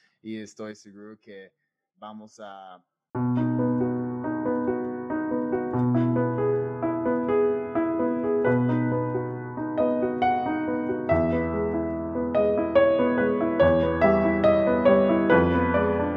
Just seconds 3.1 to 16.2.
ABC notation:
X:1
M:3/4
L:1/16
Q:1/4=69
K:B
V:1 name="Grand piano"
z12 | z12 | B6 d2 f4 | e6 d2 c2 B2 |
c2 e2 d2 c2 _c2 =d2 |]
V:2 name="Grand piano"
B,, D B, F2 D B, F2 D B, F | B,, E B, G2 E B, G2 E B, G | B,, D B, F2 D B, F2 D B, F | E,, B, G, E2 B, G, E2 B, G, E |
E,, B, =G, E2 B, G, E =F,, _C _A, =D |]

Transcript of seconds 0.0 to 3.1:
Y estoy seguro que vamos a,